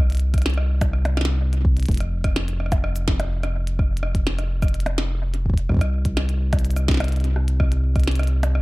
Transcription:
0.00 1.86 C2 medium
0.10 closed hi-hat soft
0.12 closed hi-hat soft
0.15 closed hi-hat soft
0.17 closed hi-hat soft
0.20 closed hi-hat soft
0.34 kick medium
0.34 cross-stick soft
0.34 closed hi-hat medium
0.38 cross-stick soft
0.38 closed hi-hat medium
0.42 cross-stick soft
0.42 snare loud
0.42 closed hi-hat soft
0.46 closed hi-hat soft
0.50 closed hi-hat soft
0.54 cross-stick medium
0.54 closed hi-hat soft
0.81 kick loud
0.81 closed hi-hat medium
0.81 percussion blips medium
0.81 cabasa medium
0.93 cross-stick medium
1.05 closed hi-hat soft
1.05 percussion blips medium
1.17 cross-stick medium
1.17 snare medium
1.21 snare medium
1.25 snare loud
1.53 closed hi-hat soft
1.65 kick loud
1.77 closed hi-hat soft
1.80 closed hi-hat soft
1.83 closed hi-hat soft
1.86 closed hi-hat soft
1.89 5.67 F1 medium
1.89 kick loud
1.89 closed hi-hat soft
1.91 closed hi-hat soft
1.94 closed hi-hat medium
1.97 cross-stick medium
1.97 closed hi-hat medium
2.00 closed hi-hat medium
2.24 kick medium
2.24 cross-stick medium
2.24 closed hi-hat medium
2.36 snare loud
2.48 closed hi-hat soft
2.60 cross-stick medium
2.66 cross-stick soft
2.72 kick loud
2.72 cross-stick soft
2.72 closed hi-hat medium
2.72 percussion blips medium
2.72 cabasa medium
2.78 cross-stick soft
2.84 cross-stick medium
2.96 closed hi-hat soft
2.96 cabasa medium
3.08 kick loud
3.08 snare loud
3.20 cross-stick medium
3.20 closed hi-hat medium
3.20 percussion blips medium
3.43 cross-stick medium
3.43 closed hi-hat soft
3.67 closed hi-hat medium
3.79 kick loud
3.79 cross-stick medium
3.97 closed hi-hat soft
4.03 cross-stick medium
4.15 kick medium
4.15 closed hi-hat medium
4.27 snare loud
4.39 cross-stick medium
4.39 closed hi-hat soft
4.62 kick loud
4.62 cross-stick medium
4.62 closed hi-hat soft
4.62 cabasa medium
4.68 closed hi-hat soft
4.74 closed hi-hat soft
4.80 closed hi-hat medium
4.86 closed hi-hat soft
4.86 percussion blips loud
4.98 snare loud
5.34 closed hi-hat soft
5.46 kick medium
5.50 kick medium
5.54 kick medium
5.54 closed hi-hat medium
5.69 8.62 C2 medium
5.69 kick soft
5.69 cross-stick medium
5.72 kick medium
5.74 kick medium
5.77 kick medium
5.79 kick medium
5.79 cross-stick medium
5.79 closed hi-hat medium
6.05 kick medium
6.05 closed hi-hat medium
6.17 cross-stick medium
6.17 snare loud
6.29 closed hi-hat medium
6.53 kick loud
6.53 closed hi-hat medium
6.53 percussion blips medium
6.53 cabasa soft
6.59 closed hi-hat soft
6.59 cabasa soft
6.65 closed hi-hat soft
6.65 cabasa soft
6.71 closed hi-hat soft
6.71 cabasa medium
6.76 cross-stick medium
6.76 closed hi-hat soft
6.76 cabasa medium
6.88 kick loud
6.88 snare loud
6.91 snare medium
6.94 snare medium
6.97 cross-stick medium
6.97 snare medium
6.97 closed hi-hat medium
6.97 percussion blips loud
7.04 closed hi-hat medium
7.08 closed hi-hat soft
7.12 closed hi-hat soft
7.16 closed hi-hat soft
7.20 closed hi-hat soft
7.24 closed hi-hat soft
7.36 cross-stick medium
7.48 closed hi-hat medium
7.60 kick loud
7.60 cross-stick medium
7.72 closed hi-hat medium
7.96 kick medium
7.96 cross-stick medium
7.96 closed hi-hat soft
8.00 closed hi-hat soft
8.04 snare loud
8.04 closed hi-hat soft
8.07 closed hi-hat soft
8.11 closed hi-hat medium
8.15 cross-stick medium
8.15 closed hi-hat medium
8.19 closed hi-hat soft
8.23 closed hi-hat soft
8.27 closed hi-hat soft
8.43 closed hi-hat medium
8.43 percussion blips medium
8.43 cabasa medium
8.55 cross-stick medium

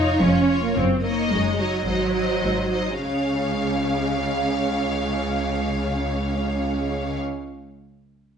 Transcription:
0.00 0.14 F1 medium
0.00 0.14 F2 medium
0.00 0.22 D#4 medium
0.00 0.48 F4 soft
0.00 0.47 C#5 soft
0.00 0.48 C#5 soft
0.22 0.68 F1 medium
0.22 0.68 F2 medium
0.22 0.62 C#4 medium
0.49 0.76 F4 soft
0.49 0.76 C#5 soft
0.63 0.76 A#3 soft
0.76 1.22 F#1 medium
0.76 1.22 F#2 medium
0.76 1.03 C4 medium
1.03 1.30 A#3 medium
1.03 1.57 D#4 soft
1.03 1.57 C#5 soft
1.03 1.58 D#5 soft
1.31 1.77 F#1 soft
1.31 1.77 F#2 soft
1.31 1.58 G#3 medium
1.58 3.01 F#3 medium
1.58 1.86 D#4 soft
1.58 1.86 C#5 soft
1.58 1.86 D#5 soft
1.86 2.34 G#1 medium
1.86 2.34 G#2 soft
1.86 2.14 D#4 soft
1.86 2.14 C5 soft
1.86 2.14 D#5 soft
2.15 2.71 D#4 soft
2.15 2.71 C5 soft
2.15 2.71 D#5 soft
2.43 2.92 G#1 soft
2.43 2.92 G#2 soft
2.72 3.00 D#4 soft
2.72 3.00 C5 soft
2.72 3.01 D#5 soft
3.01 7.17 C#2 soft
3.01 7.18 C#2 soft
3.01 7.17 C#3 soft
3.01 7.18 C#4 soft
3.01 7.18 C#5 soft
3.01 7.18 F5 soft

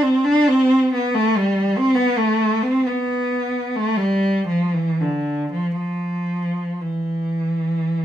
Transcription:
0.02 0.23 C4 medium
0.24 0.46 D4 medium
0.48 0.91 C4 medium
0.94 1.13 B3 medium
1.14 1.33 A3 medium
1.37 1.77 G3 medium
1.78 1.98 C4 medium
1.95 2.18 B3 medium
2.18 2.62 A3 medium
2.62 2.85 C4 medium
2.87 3.78 B3 medium
3.76 4.00 A3 medium
3.97 4.48 G3 medium
4.48 4.73 F3 medium
4.74 4.99 E3 medium
5.01 5.51 D3 medium
5.52 5.75 F3 medium
5.76 6.80 F3 medium
6.81 8.04 E3 soft

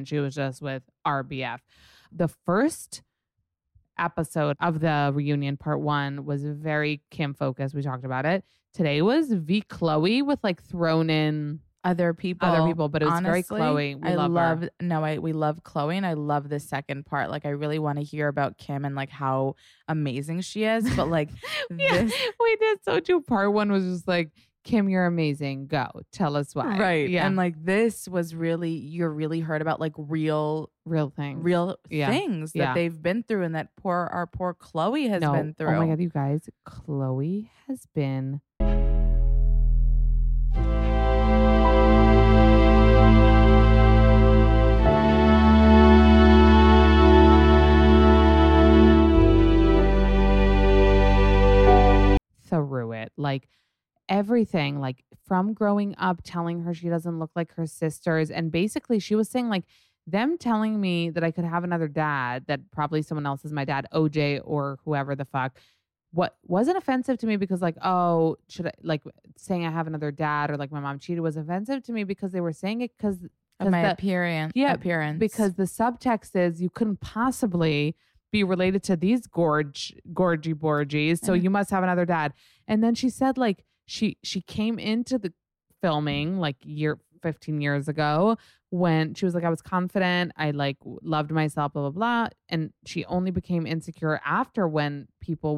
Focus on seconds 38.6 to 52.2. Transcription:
38.60 40.58 E1 soft
40.57 41.26 A1 soft
40.57 44.88 A1 medium
40.57 44.83 A2 soft
40.57 44.83 E4 soft
40.57 44.83 G4 soft
40.57 44.82 C5 soft
40.57 44.83 C5 soft
40.57 44.83 E5 soft
41.65 43.75 B5 soft
44.86 45.54 D2 soft
44.86 49.17 D2 medium
44.86 48.91 D2 soft
44.86 49.83 E4 soft
44.86 49.15 F#4 soft
44.86 48.91 F#4 soft
44.86 48.91 A4 soft
44.86 49.15 A4 soft
44.86 46.97 E5 soft
44.86 49.11 E5 soft
49.15 52.17 G1 medium
49.15 49.83 G1 soft
49.15 52.17 G2 soft
49.15 52.17 G4 soft
49.15 52.17 B4 soft
49.15 52.17 D5 soft
49.88 52.17 D4 soft
51.67 52.17 G4 soft
51.67 52.17 F#5 soft

